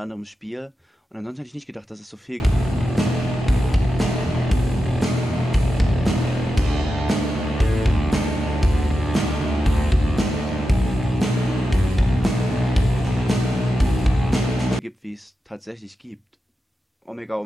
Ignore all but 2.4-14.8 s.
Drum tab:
CC |----------------|----------------|x---------------|----------------|
HH |o---o---o---o---|o---o---o---o---|----o---o---o---|o---o---o---o---|
SD |----o-------o---|----o-------o---|----o-------o---|----o-------o---|
BD |o-------o-o-----|o-------o-o-----|o-------o-o-----|o-------o-o-----|

CC |----------------|----------------|
HH |o---o---o---o---|o---o---o---o---|
SD |----o-------o---|--o-o-------o-oo|
BD |o-------o-o-----|o-------o-o-----|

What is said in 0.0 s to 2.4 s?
anderen Spiel. Und ansonsten hätte ich nicht gedacht, dass es so viel